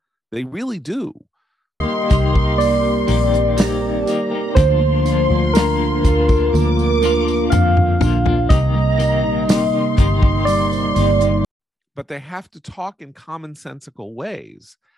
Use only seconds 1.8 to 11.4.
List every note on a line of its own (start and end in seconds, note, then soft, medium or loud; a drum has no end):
1.80 2.08 D#3 medium
1.80 4.54 G3 medium
1.80 2.10 A#3 medium
1.80 2.57 A#3 medium
1.80 2.59 A#3 medium
1.80 2.11 D#4 medium
1.80 4.53 D#4 medium
1.80 2.08 G4 medium
1.80 2.11 G4 medium
1.80 4.54 G4 medium
1.80 1.84 A#4 medium
1.80 2.32 A#4 medium
1.80 2.58 D#5 loud
1.80 3.58 C6 loud
2.08 3.05 C2 medium
2.08 2.35 D#3 medium
2.08 2.35 A#3 medium
2.08 2.34 D#4 medium
2.08 3.06 G4 medium
2.08 kick medium
2.08 hi-hat pedal medium
2.08 open hi-hat medium
2.08 tambourine soft
2.13 2.33 G4 medium
2.33 3.08 D#4 medium
2.33 3.09 G4 medium
2.33 2.81 A#4 medium
2.33 kick medium
2.58 4.52 A#3 medium
2.58 4.56 C4 medium
2.58 4.56 D5 loud
2.58 hi-hat pedal medium
2.58 open hi-hat medium
2.58 tambourine soft
2.82 3.31 A#4 medium
2.82 open hi-hat medium
3.07 4.03 A#1 medium
3.07 3.56 D#3 medium
3.07 3.57 A#3 medium
3.07 3.57 D#4 medium
3.07 3.56 G4 medium
3.07 3.58 G4 medium
3.07 hi-hat pedal medium
3.07 open hi-hat medium
3.07 tambourine medium
3.32 3.81 A#4 soft
3.32 hi-hat pedal medium
3.32 tambourine soft
3.57 4.05 D#3 medium
3.57 4.06 A#3 medium
3.57 4.07 D#4 medium
3.57 4.05 G4 medium
3.57 4.08 G4 medium
3.57 4.00 A#5 medium
3.57 snare loud
3.57 hi-hat pedal medium
3.57 open hi-hat medium
3.57 tambourine medium
3.82 4.30 A#4 soft
4.01 4.08 A5 medium
4.06 4.31 D#3 medium
4.06 4.32 A#3 medium
4.06 4.32 D#4 medium
4.06 4.55 G4 medium
4.06 4.30 G4 medium
4.06 4.57 A#5 medium
4.06 hi-hat pedal medium
4.06 open hi-hat medium
4.06 tambourine medium
4.31 4.56 A#3 soft
4.31 4.57 D#4 medium
4.31 4.56 G4 medium
4.31 4.56 A#4 medium
4.55 5.27 D2 loud
4.55 8.45 D3 medium
4.55 4.81 D3 medium
4.55 8.47 D3 medium
4.55 4.81 F3 medium
4.55 8.47 F3 medium
4.55 4.82 A#3 loud
4.55 11.45 A#3 medium
4.55 4.81 D4 loud
4.55 8.47 F4 medium
4.55 4.80 F4 medium
4.55 5.55 C5 loud
4.55 6.53 C6 loud
4.55 kick loud
4.55 hi-hat pedal medium
4.55 open hi-hat medium
4.55 tambourine soft
4.80 6.52 A#3 medium
4.80 5.07 D4 soft
4.80 5.06 F4 medium
4.84 5.05 A#3 soft
5.05 5.55 F3 medium
5.05 5.55 A#3 medium
5.05 5.53 D4 soft
5.05 5.55 D4 medium
5.05 hi-hat pedal medium
5.05 open hi-hat medium
5.05 tambourine soft
5.09 5.56 F4 medium
5.30 6.00 D2 loud
5.30 5.78 F4 medium
5.54 6.04 D3 medium
5.54 6.03 F3 medium
5.54 6.04 A#3 medium
5.54 6.03 D4 medium
5.54 6.05 D4 medium
5.54 6.06 F4 medium
5.54 7.52 A#4 loud
5.54 snare loud
5.54 hi-hat pedal medium
5.54 open hi-hat loud
5.54 tambourine medium
5.79 6.27 F4 medium
6.04 6.50 D2 medium
6.04 6.29 F3 medium
6.04 6.29 A#3 medium
6.04 7.00 D4 soft
6.04 6.29 D4 medium
6.04 6.27 F4 medium
6.04 kick medium
6.04 hi-hat pedal medium
6.04 open hi-hat medium
6.04 tambourine soft
6.28 7.02 A#3 soft
6.28 7.03 D4 medium
6.28 6.76 F4 medium
6.28 7.02 F4 medium
6.28 kick medium
6.28 tambourine soft
6.52 7.48 D2 loud
6.52 8.46 A#3 medium
6.52 8.00 D6 loud
6.52 high tom medium
6.52 tambourine soft
6.77 7.25 F4 soft
6.77 tambourine soft
7.02 7.51 F3 medium
7.02 7.51 A#3 medium
7.02 7.50 D4 medium
7.02 7.52 D4 medium
7.02 7.52 F4 medium
7.02 tambourine medium
7.26 7.74 F4 soft
7.26 tambourine soft
7.50 7.98 F2 medium
7.50 8.01 D3 medium
7.50 7.99 F3 medium
7.50 8.00 A#3 medium
7.50 7.99 D4 medium
7.50 8.01 D4 medium
7.50 8.02 F4 medium
7.50 8.49 F5 loud
7.50 mid tom loud
7.50 tambourine medium
7.76 8.24 F4 soft
7.76 mid tom medium
8.00 8.47 A#1 medium
8.00 8.25 F3 medium
8.00 8.26 A#3 medium
8.00 8.48 D4 medium
8.00 8.26 D4 medium
8.00 8.24 F4 medium
8.00 floor tom loud
8.00 tambourine soft
8.25 8.49 A#3 soft
8.25 8.50 D4 soft
8.25 8.50 F4 medium
8.25 8.49 F4 soft
8.25 floor tom medium
8.49 9.24 C2 medium
8.49 8.74 C3 medium
8.49 11.45 C3 medium
8.49 8.75 D#3 medium
8.49 11.45 G3 medium
8.49 8.75 A#3 medium
8.49 8.74 D#4 medium
8.49 11.45 D#4 medium
8.49 8.72 G4 medium
8.49 10.47 D#5 loud
8.49 9.44 A#5 loud
8.49 kick loud
8.49 hi-hat pedal medium
8.49 open hi-hat medium
8.49 tambourine medium
8.74 10.47 G3 medium
8.74 8.98 A#3 soft
8.74 8.99 D#4 soft
8.74 8.99 G4 medium
8.98 9.47 D#3 medium
8.98 9.48 A#3 medium
8.98 9.48 D#4 medium
8.98 9.49 G4 medium
8.98 hi-hat pedal medium
8.98 open hi-hat medium
8.98 tambourine medium
9.24 9.70 A#1 medium
9.24 9.73 D#4 medium
9.48 9.97 C3 medium
9.48 9.95 D#3 medium
9.48 10.96 A#3 medium
9.48 9.97 A#3 medium
9.48 9.98 D#4 medium
9.48 9.98 G4 medium
9.48 11.45 C6 loud
9.48 snare loud
9.48 hi-hat pedal medium
9.48 open hi-hat loud
9.48 tambourine medium
9.74 10.22 D#4 soft
9.97 10.92 G1 medium
9.97 10.22 D#3 medium
9.97 10.23 A#3 medium
9.97 10.22 D#4 medium
9.97 11.45 G4 soft
9.97 10.20 G4 medium
9.97 kick medium
9.97 hi-hat pedal medium
9.97 open hi-hat medium
9.97 tambourine soft
10.21 10.95 A#3 soft
10.21 10.96 D#4 soft
10.21 11.21 D#4 soft
10.21 10.96 G4 medium
10.21 kick medium
10.45 11.45 G3 medium
10.45 11.45 D5 loud
10.45 hi-hat pedal medium
10.45 open hi-hat loud
10.45 tambourine medium
10.71 11.45 C5 soft
10.71 open hi-hat medium
10.71 tambourine soft
10.95 11.45 G1 medium
10.95 11.44 D#3 medium
10.95 11.45 A#3 medium
10.95 11.45 D#4 medium
10.95 11.45 G4 medium
10.95 hi-hat pedal medium
10.95 open hi-hat medium
10.95 tambourine medium
11.20 11.45 D#4 soft
11.20 hi-hat pedal medium
11.20 tambourine soft